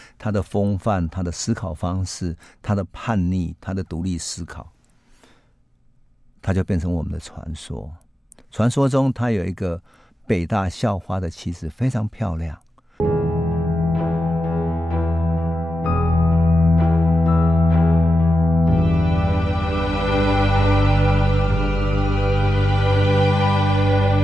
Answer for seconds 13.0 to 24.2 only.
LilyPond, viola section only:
\new Staff \with { instrumentName = "Viola section" } { \time 3/4 \key e \lydian \tempo 4 = 64 r4 <e' b'>4 <e' b'>4 | r4 <e' b'>4 <e' b'>4 | <d' b'>2. | <d' b'>2. | }